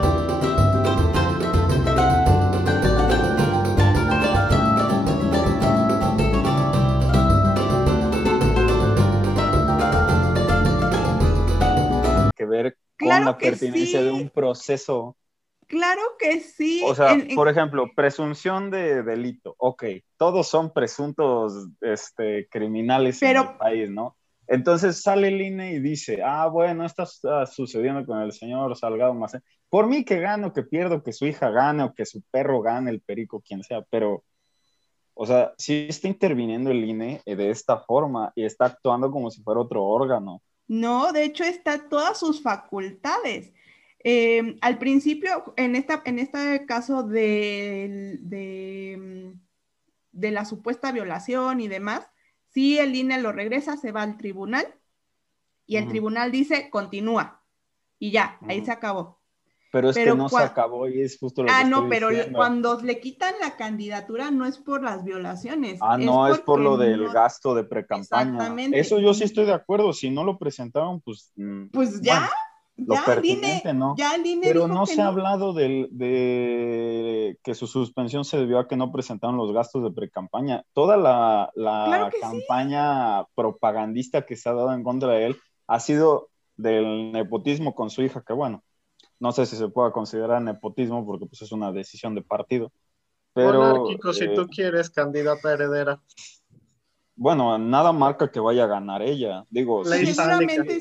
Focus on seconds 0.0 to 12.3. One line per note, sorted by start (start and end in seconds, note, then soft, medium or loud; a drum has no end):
0.00 0.50 E2 medium
0.00 0.56 E3 medium
0.00 0.40 C4 medium
0.00 0.27 E4 medium
0.00 0.40 E4 medium
0.00 0.40 G4 medium
0.00 0.28 G4 medium
0.00 0.29 C5 medium
0.00 0.46 D5 medium
0.00 pandeiro medium
0.04 0.30 E5 medium
0.18 pandeiro soft
0.28 0.41 E4 soft
0.28 0.41 G4 medium
0.28 0.41 C5 medium
0.28 0.42 E5 soft
0.28 pandeiro medium
0.41 0.67 C4 medium
0.41 0.52 E4 medium
0.41 0.67 E4 medium
0.41 0.52 G4 medium
0.41 0.67 G4 medium
0.41 0.53 C5 medium
0.41 0.53 E5 medium
0.41 0.83 E5 medium
0.41 pandeiro medium
0.58 0.94 G2 medium
0.58 1.11 E3 medium
0.58 pandeiro medium
0.72 0.96 C4 medium
0.72 0.97 E4 medium
0.72 0.97 G4 medium
0.72 0.84 G4 soft
0.72 0.85 C5 soft
0.72 0.85 E5 soft
0.72 pandeiro soft
0.84 0.98 E4 medium
0.84 0.98 G4 medium
0.84 0.97 C5 medium
0.84 0.94 C5 medium
0.84 0.96 E5 medium
0.84 pandeiro medium
0.97 1.11 E2 medium
0.97 1.51 C4 medium
0.97 1.51 E4 medium
0.97 1.13 G4 soft
0.97 1.51 A4 medium
0.97 1.12 C5 soft
0.97 1.12 E5 soft
0.97 pandeiro medium
1.13 1.50 F2 medium
1.13 1.68 F3 medium
1.13 1.27 F4 medium
1.13 1.27 A4 medium
1.13 1.28 C5 medium
1.13 1.23 C5 medium
1.13 1.27 E5 medium
1.13 pandeiro medium
1.28 1.52 A4 soft
1.28 1.53 C5 soft
1.28 1.53 E5 soft
1.28 pandeiro soft
1.40 1.50 E5 medium
1.40 pandeiro medium
1.53 1.67 F2 medium
1.53 1.78 C4 medium
1.53 1.79 E4 medium
1.53 1.64 F4 medium
1.53 1.64 A4 medium
1.53 1.79 A4 medium
1.53 1.64 C5 medium
1.53 1.65 E5 medium
1.53 pandeiro medium
1.69 2.06 C2 medium
1.69 2.23 C3 medium
1.69 1.76 C5 medium
1.69 pandeiro medium
1.84 2.22 C4 medium
1.84 2.22 E4 medium
1.84 2.22 A4 medium
1.84 1.97 A4 soft
1.84 1.97 C5 soft
1.84 1.97 E5 medium
1.84 1.92 E5 medium
1.84 pandeiro soft
1.96 2.10 F4 medium
1.96 2.10 A4 medium
1.96 2.10 C5 medium
1.96 2.08 E5 medium
1.96 2.64 F#5 loud
1.96 pandeiro medium
2.09 2.23 E2 medium
2.09 2.25 A4 soft
2.09 2.25 C5 soft
2.09 2.24 E5 medium
2.09 pandeiro medium
2.26 2.74 F#2 medium
2.26 2.80 F#3 medium
2.26 2.53 C4 medium
2.26 2.51 D4 medium
2.26 2.53 D4 medium
2.26 2.53 A4 medium
2.26 2.52 C5 medium
2.26 2.53 D5 medium
2.26 2.54 F#5 medium
2.26 pandeiro medium
2.41 pandeiro soft
2.52 2.64 D4 soft
2.52 2.64 C5 medium
2.52 2.65 D5 medium
2.52 2.65 F#5 medium
2.52 pandeiro medium
2.65 2.91 C4 medium
2.65 2.76 D4 medium
2.65 2.91 D4 medium
2.65 2.91 A4 medium
2.65 2.76 C5 medium
2.65 2.76 D5 medium
2.65 2.77 F#5 medium
2.65 2.82 G5 medium
2.65 pandeiro medium
2.81 3.18 A1 medium
2.81 3.35 F#3 medium
2.81 2.97 D5 medium
2.81 pandeiro medium
2.96 3.20 C4 medium
2.96 3.20 D4 medium
2.96 3.20 A4 medium
2.96 3.08 C5 soft
2.96 3.09 D5 soft
2.96 3.09 F#5 soft
2.96 3.04 F#5 medium
2.96 pandeiro soft
3.08 3.22 D4 medium
3.08 3.22 C5 medium
3.08 3.20 D5 medium
3.08 3.19 F#5 medium
3.08 3.77 G5 loud
3.08 pandeiro medium
3.21 3.35 D2 medium
3.21 3.74 D4 medium
3.21 3.75 F4 medium
3.21 3.75 A#4 medium
3.21 3.37 C5 soft
3.21 3.36 D5 soft
3.21 3.35 F#5 medium
3.21 pandeiro medium
3.37 3.74 G2 medium
3.37 3.91 G3 medium
3.37 3.51 F4 medium
3.37 3.51 A#4 medium
3.37 3.52 D5 medium
3.37 3.51 G5 medium
3.37 pandeiro medium
3.52 3.76 A#4 soft
3.52 3.77 D5 soft
3.52 3.77 G5 soft
3.52 pandeiro soft
3.65 pandeiro medium
3.76 3.91 G2 medium
3.76 4.02 D4 medium
3.76 3.88 F4 medium
3.76 4.02 F4 medium
3.76 4.02 A#4 medium
3.76 3.88 A#4 medium
3.76 3.88 D5 medium
3.76 3.89 G5 medium
3.76 3.85 A5 loud
3.76 pandeiro medium
3.94 4.30 D2 medium
3.94 4.47 D3 medium
3.94 4.10 A#4 medium
3.94 pandeiro medium
4.08 4.46 D4 medium
4.08 4.46 F4 medium
4.08 4.46 A#4 medium
4.08 4.19 A#4 soft
4.08 4.24 C5 medium
4.08 4.20 D5 soft
4.08 4.21 G5 soft
4.08 pandeiro soft
4.20 4.34 F4 medium
4.20 4.34 A#4 medium
4.20 4.32 D5 medium
4.20 4.31 G5 medium
4.20 pandeiro medium
4.24 4.36 D5 medium
4.32 4.47 G2 medium
4.32 4.48 A#4 soft
4.32 4.48 D5 soft
4.32 4.49 F5 medium
4.32 4.47 G5 soft
4.32 pandeiro medium
4.49 5.03 A2 medium
4.49 4.98 A2 medium
4.49 4.76 G3 soft
4.49 4.77 C#4 medium
4.49 4.77 E4 medium
4.49 4.75 G4 medium
4.49 4.76 A4 medium
4.49 4.76 C#5 medium
4.49 4.77 E5 medium
4.49 4.79 E5 loud
4.49 pandeiro medium
4.65 pandeiro soft
4.76 4.87 G4 soft
4.76 4.88 A4 soft
4.76 4.88 C#5 medium
4.76 4.87 D5 medium
4.76 4.88 E5 medium
4.76 pandeiro medium
4.88 5.15 G3 medium
4.88 5.15 C#4 medium
4.88 5.15 E4 medium
4.88 4.99 G4 medium
4.88 5.00 A4 medium
4.88 5.00 C#5 medium
4.88 5.00 E5 medium
4.88 pandeiro medium
5.06 5.42 E2 medium
5.06 5.59 E3 medium
5.06 5.36 C#5 medium
5.06 pandeiro medium
5.20 5.43 G3 medium
5.20 5.43 C#4 medium
5.20 5.44 E4 medium
5.20 5.31 A4 soft
5.20 5.32 C#5 soft
5.20 5.32 E5 medium
5.20 pandeiro soft
5.31 5.46 G4 medium
5.31 5.45 A4 medium
5.31 5.43 C#5 medium
5.31 5.42 D5 medium
5.31 5.42 E5 medium
5.31 pandeiro medium
5.44 5.59 A2 medium
5.44 5.56 G3 medium
5.44 5.56 C#4 medium
5.44 5.56 E4 medium
5.44 5.60 A4 soft
5.44 5.59 C#5 soft
5.44 5.59 E5 medium
5.44 pandeiro medium
5.60 6.14 A2 medium
5.60 5.98 A2 medium
5.60 5.99 G3 medium
5.60 5.99 C#4 medium
5.60 5.99 E4 medium
5.60 5.74 G4 medium
5.60 5.75 A4 medium
5.60 5.75 C#5 medium
5.60 5.74 E5 medium
5.60 6.15 E5 loud
5.60 pandeiro medium
5.75 6.00 A4 soft
5.75 6.00 C#5 soft
5.75 6.01 E5 soft
5.75 pandeiro soft
5.89 pandeiro medium
6.00 6.15 A2 medium
6.00 6.26 G3 medium
6.00 6.26 C#4 soft
6.00 6.26 E4 medium
6.00 6.11 G4 medium
6.00 6.12 A4 medium
6.00 6.12 C#5 medium
6.00 6.12 E5 medium
6.00 pandeiro medium
6.17 6.43 A1 medium
6.17 6.71 E3 medium
6.17 6.33 A4 medium
6.17 pandeiro medium
6.31 6.70 G3 medium
6.31 6.70 C#4 medium
6.31 6.70 E4 medium
6.31 6.44 A4 soft
6.31 6.44 C#5 soft
6.31 6.39 C#5 medium
6.31 6.45 E5 soft
6.31 pandeiro soft
6.44 6.71 C#2 medium
6.44 6.58 G4 medium
6.44 6.57 A4 medium
6.44 6.56 C#5 medium
6.44 7.11 D5 medium
6.44 6.55 E5 medium
6.44 pandeiro medium
6.56 6.72 A4 soft
6.56 6.71 C#5 soft
6.56 6.71 E5 soft
6.56 pandeiro medium
6.73 7.22 C2 medium
6.73 7.27 C3 medium
6.73 7.00 G3 soft
6.73 7.01 C4 medium
6.73 6.99 E4 medium
6.73 7.01 E4 medium
6.73 6.99 G4 medium
6.73 7.00 C5 medium
6.73 7.01 E5 medium
6.73 pandeiro medium
6.88 pandeiro soft
7.00 7.12 E4 medium
7.00 7.12 G4 soft
7.00 7.13 C5 medium
7.00 7.13 E5 medium
7.00 pandeiro medium
7.09 7.29 G3 medium
7.09 7.13 F5 medium
7.13 7.38 C4 medium
7.13 7.24 E4 medium
7.13 7.38 E4 medium
7.13 7.24 G4 medium
7.13 7.24 C5 medium
7.13 7.54 E5 medium
7.13 7.24 E5 medium
7.13 pandeiro medium
7.29 7.65 G2 medium
7.29 7.42 G3 medium
7.29 pandeiro medium
7.44 7.67 G3 medium
7.44 7.68 C4 medium
7.44 7.68 E4 medium
7.44 7.56 G4 soft
7.44 7.57 C5 soft
7.44 7.57 E5 soft
7.44 pandeiro soft
7.56 7.70 E4 medium
7.56 7.71 G4 medium
7.56 7.70 C5 medium
7.56 8.09 D5 medium
7.56 7.68 E5 medium
7.56 pandeiro medium
7.69 7.82 C2 medium
7.69 8.22 A3 medium
7.69 8.22 C4 medium
7.69 8.22 F#4 medium
7.69 7.85 G4 soft
7.69 7.84 C5 soft
7.69 7.84 E5 soft
7.69 pandeiro medium
7.84 8.21 D2 medium
7.84 8.38 D3 medium
7.84 7.99 D4 medium
7.84 8.00 A4 medium
7.84 8.00 C5 medium
7.84 pandeiro medium
7.89 8.00 F#5 medium
8.01 8.25 A4 soft
8.01 8.25 C5 soft
8.01 8.25 F#5 soft
8.01 pandeiro soft
8.12 8.24 A4 medium
8.12 pandeiro medium
8.24 8.38 D2 medium
8.24 8.50 A3 medium
8.24 8.50 C4 medium
8.24 8.36 D4 medium
8.24 8.50 F#4 medium
8.24 8.30 A4 medium
8.24 8.36 A4 medium
8.24 8.36 C5 medium
8.24 8.36 F#5 medium
8.24 pandeiro medium
8.40 8.77 A1 medium
8.40 8.94 A2 medium
8.40 8.55 A4 medium
8.40 pandeiro medium
8.55 8.93 A3 medium
8.55 8.93 C4 medium
8.55 8.93 F#4 medium
8.55 8.68 A4 soft
8.55 8.61 C5 medium
8.55 8.69 C5 soft
8.55 8.69 F#5 medium
8.55 pandeiro soft
8.68 8.82 D4 medium
8.68 8.82 A4 medium
8.68 8.81 C5 medium
8.68 9.41 D5 medium
8.68 8.80 F#5 medium
8.68 pandeiro medium
8.80 8.94 G#1 medium
8.80 8.97 A4 soft
8.80 8.96 C5 soft
8.80 8.95 F#5 soft
8.80 pandeiro medium
8.96 9.45 G1 medium
8.96 9.50 G3 medium
8.96 9.24 D4 soft
8.96 9.23 F4 soft
8.96 9.23 F4 medium
8.96 9.24 A#4 medium
8.96 9.25 D5 medium
8.96 9.25 G5 medium
8.96 pandeiro medium
9.12 pandeiro soft
9.24 9.35 F4 soft
9.24 9.36 A#4 soft
9.24 9.36 D5 medium
9.24 9.37 G5 medium
9.24 pandeiro medium
9.36 9.61 D4 medium
9.36 9.47 F4 medium
9.36 9.62 F4 medium
9.36 9.47 A#4 medium
9.36 9.62 A#4 medium
9.36 9.48 D5 medium
9.36 9.80 E5 medium
9.36 9.48 G5 medium
9.36 pandeiro medium
9.52 9.89 D2 medium
9.52 10.06 D3 medium
9.52 pandeiro medium
9.68 9.91 D4 medium
9.68 9.91 F4 medium
9.68 9.91 A#4 medium
9.68 9.78 A#4 soft
9.68 9.79 D5 soft
9.68 9.79 G5 soft
9.68 pandeiro soft
9.78 9.93 F4 medium
9.78 9.92 A#4 medium
9.78 9.91 D5 medium
9.78 9.91 F5 medium
9.78 9.90 G5 medium
9.78 pandeiro medium
9.91 10.06 E1 medium
9.91 10.45 A3 medium
9.91 10.45 D4 medium
9.91 10.46 A4 medium
9.91 10.07 A#4 soft
9.91 10.07 D5 soft
9.91 10.33 F5 medium
9.91 10.06 G5 soft
9.91 pandeiro medium
10.08 10.45 F1 medium
10.08 10.62 F3 medium
10.08 10.21 D4 medium
10.08 10.22 A4 medium
10.08 10.22 D5 medium
10.08 10.21 F5 medium
10.08 pandeiro medium
10.22 10.47 A4 soft
10.22 10.48 D5 soft
10.22 10.48 F5 soft
10.22 pandeiro soft
10.35 10.49 D5 medium
10.35 pandeiro medium
10.48 10.62 F1 medium
10.48 10.73 A3 medium
10.48 10.58 D4 medium
10.48 10.73 D4 medium
10.48 10.59 A4 medium
10.48 10.73 A4 medium
10.48 10.59 D5 medium
10.48 10.59 F5 medium
10.48 10.65 F5 medium
10.48 pandeiro medium
10.64 11.01 A1 medium
10.64 11.18 F3 medium
10.64 10.79 D5 medium
10.64 pandeiro medium
10.79 11.17 A3 medium
10.79 11.17 D4 medium
10.79 11.17 A4 medium
10.79 10.91 A4 soft
10.79 10.92 D5 soft
10.79 10.92 F5 soft
10.79 10.87 F5 medium
10.79 pandeiro soft
10.91 11.05 D4 medium
10.91 11.05 A4 medium
10.91 11.04 D5 medium
10.91 11.03 F5 medium
10.91 11.59 G#5 loud
10.91 pandeiro medium
11.04 11.17 F1 medium
11.04 11.20 A4 soft
11.04 11.19 D5 soft
11.04 11.19 F5 soft
11.04 pandeiro medium
11.20 11.68 E1 medium
11.20 11.74 E3 medium
11.20 11.47 B3 medium
11.20 11.47 D4 medium
11.20 11.46 E4 medium
11.20 11.47 G#4 medium
11.20 11.48 B4 medium
11.20 11.48 D5 medium
11.20 pandeiro medium
11.35 pandeiro soft
11.47 11.59 E4 medium
11.47 11.60 G#4 medium
11.47 11.60 B4 medium
11.47 11.60 D5 medium
11.47 pandeiro medium
11.59 11.85 B3 medium
11.59 11.85 D4 medium
11.59 11.71 E4 medium
11.59 11.85 G#4 medium
11.59 11.71 G#4 medium
11.59 11.71 B4 medium
11.59 11.71 D5 medium
11.59 12.04 F#5 medium
11.59 pandeiro medium
11.74 12.12 B1 medium
11.74 12.29 B2 medium
11.74 pandeiro medium
11.90 12.14 B3 medium
11.90 12.14 D4 medium
11.90 12.14 G#4 medium
11.90 12.03 G#4 soft
11.90 12.03 B4 soft
11.90 12.04 D5 soft
11.90 pandeiro soft
12.03 12.17 E4 medium
12.03 12.17 G#4 medium
12.03 12.16 B4 medium
12.03 12.15 D5 medium
12.03 12.31 E5 medium
12.03 pandeiro medium
12.15 12.29 G#1 medium
12.15 12.31 G3 medium
12.15 12.31 C#4 medium
12.15 12.31 E4 medium
12.15 12.31 G#4 soft
12.15 12.31 B4 soft
12.15 12.30 D5 soft
12.15 pandeiro medium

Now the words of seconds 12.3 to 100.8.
que ver con la pertinencia de un proceso. Claro que sí. O sea, por ejemplo, presunción de delito. Ok, todos son presuntos este, criminales en el país, ¿no? Entonces sale el INE y dice, ah, bueno, esto está sucediendo con el señor Salgado Macén. Por mí que gano, que pierdo, que su hija gane o que su perro gane, el perico, quien sea, pero o sea, sí está interviniendo el INE de esta forma y está actuando como si fuera otro órgano. No, de hecho está todas sus facultades. Eh, al principio, en, esta, en este caso de, de, de, la supuesta violación y demás, si el INE lo regresa, se va al tribunal y el tribunal dice continúa y ya, ahí se acabó. Pero es que no se acabó y es justo lo ah, que Ah, no, pero cuando le quitan la candidatura no es por las violaciones. Ah, no, es, por lo del gasto de precampaña. Exactamente. Eso yo sí estoy de acuerdo. Si no lo presentaron, pues. Mm, pues ya. lo pertinente, ¿no? Ya Pero no se ha hablado de, de, que su suspensión se debió a que no presentaron los gastos de precampaña. Toda la, la campaña propagandista que se ha dado en contra de él ha sido del nepotismo con su hija, que bueno, no sé si se pueda considerar nepotismo porque pues, es una decisión de partido. Pero, si tú eh, quieres candidata heredera. Bueno, nada marca que vaya a ganar ella. Digo, seguramente